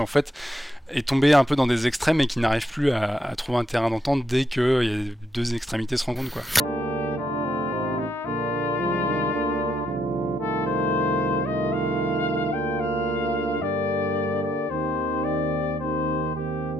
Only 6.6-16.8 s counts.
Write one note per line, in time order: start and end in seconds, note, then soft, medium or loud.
6.60 7.16 D3 soft
6.60 7.20 A#3 soft
6.60 7.18 D4 soft
6.60 7.17 G4 medium
6.64 7.19 D2 soft
7.18 7.71 F1 soft
7.18 7.73 D3 soft
7.18 7.74 A3 soft
7.18 7.47 D4 soft
7.18 8.00 F4 medium
7.45 7.74 C4 soft
7.72 8.06 A1 soft
7.72 8.07 C3 soft
7.72 8.07 C4 soft
7.72 8.07 D#4 soft
7.98 8.27 D#4 medium
8.25 8.81 A#1 soft
8.25 8.51 D3 soft
8.25 8.76 A#3 soft
8.25 8.76 D4 soft
8.25 10.12 F4 medium
8.52 8.80 D3 soft
8.79 9.32 C2 soft
8.79 9.07 F3 soft
8.79 9.35 G#3 soft
8.79 9.33 D4 soft
9.06 9.34 D#3 soft
9.33 9.85 D2 soft
9.33 9.86 D3 soft
9.33 9.59 A#3 soft
9.33 9.86 D4 soft
9.60 9.72 A#3 soft
9.86 10.38 C2 soft
9.86 10.39 D3 soft
9.86 10.38 F3 soft
9.86 10.39 F4 soft
10.39 12.49 C2 soft
10.39 11.42 D#3 soft
10.39 11.42 A3 soft
10.39 11.42 F4 soft
10.39 10.65 A4 medium
10.67 11.47 C5 medium
11.45 12.56 D#3 soft
11.45 12.54 A3 soft
11.45 12.51 F4 soft
11.45 11.74 D#5 medium
11.72 12.55 F5 medium
12.53 13.63 D2 soft
12.53 13.62 D3 soft
12.53 13.62 A#3 soft
12.53 13.64 F4 soft
12.53 12.81 G5 medium
12.80 13.63 F5 medium
13.62 14.53 G2 soft
13.62 14.69 D3 soft
13.62 14.69 A#3 soft
13.62 14.70 G4 soft
13.62 14.42 D5 medium
14.43 14.72 D5 medium
14.70 16.80 D#2 soft
14.70 15.63 D#3 soft
14.70 15.76 C4 soft
14.70 15.76 G4 soft
14.70 15.26 C5 medium
15.24 15.79 D5 medium
15.80 16.35 D#3 soft
15.80 16.20 C4 soft
15.80 16.35 G4 soft
15.80 16.35 C5 soft
16.36 16.80 D#3 soft
16.36 16.80 C4 soft
16.36 16.76 G4 soft
16.36 16.72 G4 soft